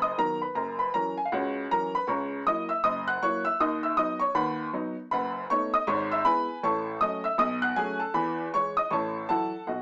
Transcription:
upright piano
Already playing: F#1 F#2
0.02 D#5 D#6
0.18 D#3 F#3 B3 A#4 A#5
0.42 B4 B5
0.55 F#1 F#2 A#4 A#5
0.79 B4 B5
0.94 E3 F#3 C#4 A#4 A#5
1.18 G#5
1.25 F5
1.32 C#2 C#3 F#4 C#5 F#5
1.71 E3 F#3 C#4 A#4 A#5
1.95 B4 B5
2.07 C#2 C#3 C#5 A#5 C#6
2.47 F#3 A#3 E4 D#5 D#6
2.69 E5 E6
2.84 F#1 F#2 D#5 D#6
3.08 F#5 F#6
3.22 F#3 A#3 E4 C#5 C#6
3.45 E5 E6
3.60 D#2 D#3 D#5 D#6
3.83 E5 E6
3.97 F#3 B3 D#4 D#5 D#6
4.20 C#5 C#6
4.35 D#2 D#3 B4 F#5 B5
4.73 F#3 B3 D#4
5.11 F#1 F#2 B4 F#5 B5
5.50 A3 B3 D#4 C#5 C#6
5.74 D#5 D#6
5.87 G#1 G#2 C#5 C#6
6.12 E5 E6
6.25 G#3 B3 E4 B4 G#5 B5
6.63 A1 A2 C#5 A5 C#6
7.01 F#3 A3 C#4 D#5 D#6
7.24 E5 E6
7.38 B1 B2 D#5 D#6
7.62 F#5 F#6
7.76 F#3 A3 C#4 G#4 G#5
7.99 A4 A5
8.14 E2 E3 B4 G#5 B5
8.54 E3 G#3 E4 C#5 C#6
8.77 D#5 D#6
8.91 A1 A2 C#5 A5 C#6
9.29 E3 F#3 E4 A4 F#5 A5
9.67 B1 B2 F#4 D#5 F#5

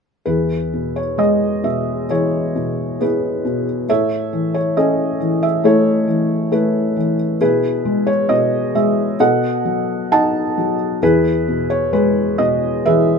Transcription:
felt piano
0.26 E2 E4 G#4 B4
0.73 B2
0.96 C#5
1.18 G#3 D#5
1.64 B2 E5
2.10 E3 E4 G#4 C#5
2.56 B2
3.00 B3 E4 G#4 B4
3.45 B2
3.89 A2 A4 C#5 E5
4.33 E3
4.54 C#5
4.77 C#4 A4 D#5
5.20 E3
5.43 E5
5.64 A3 E4 A4 C#5
6.08 E3
6.52 A3 E4 B4
6.97 E3
7.41 B2 E4 G#4 B4
7.85 G#3
8.07 C#5
8.29 B2 D#5
8.75 G#3 E5
9.20 B2 A4 D#5 F#5
9.65 F#3
10.12 D#4 D#5 F#5 A5
10.58 F#3
11.02 E2 E4 G#4 B4
11.48 B2
11.70 C#5
11.93 G#3 B4
12.38 B2 D#5
12.85 E3 G#4 B4 E5

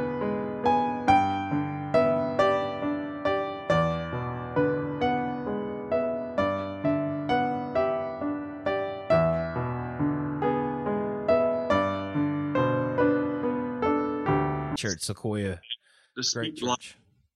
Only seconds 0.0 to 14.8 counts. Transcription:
upright piano
Already playing: E2 B2 D3 B3 G#4 A4 B4
0.21 G#3
0.64 B3 G#5
1.07 G2 G5
1.51 D3
1.94 B3 E5
2.39 G4 D5
2.82 D4
3.25 G4 D5
3.70 E2 D5
4.13 B2
4.56 D3 B4
5.01 B3 F#5
5.46 G#3
5.92 B3 E5
6.38 G2 D5
6.84 D3 E5
7.29 B3 F#5
7.75 G4 E5
8.21 D4
8.66 G4 D5
9.10 E2 E5
9.56 B2
9.99 D3
10.42 B3 G#4
10.86 G#3
11.28 B3 E5
11.70 G2 D5
12.15 D3
12.55 B2 C5
12.98 D4 B4
13.43 B3
13.82 D4 A4
14.26 D2 G4
14.71 D3

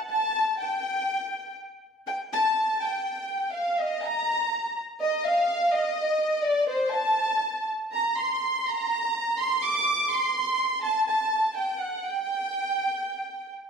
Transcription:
violin section
0.09 A5
0.59 G5
2.07 G5
2.33 A5
2.82 G5
3.53 F5
3.79 D#5
4.02 A#5
5.00 D#5
5.25 F5
5.72 D#5
6.42 D5
6.69 C5
6.92 A5
7.92 A#5
8.18 C6
8.67 A#5
9.38 C6
9.62 D6
10.12 C6
10.82 A5
11.06 A5
11.56 G5
11.78 F#5
12.04 G5

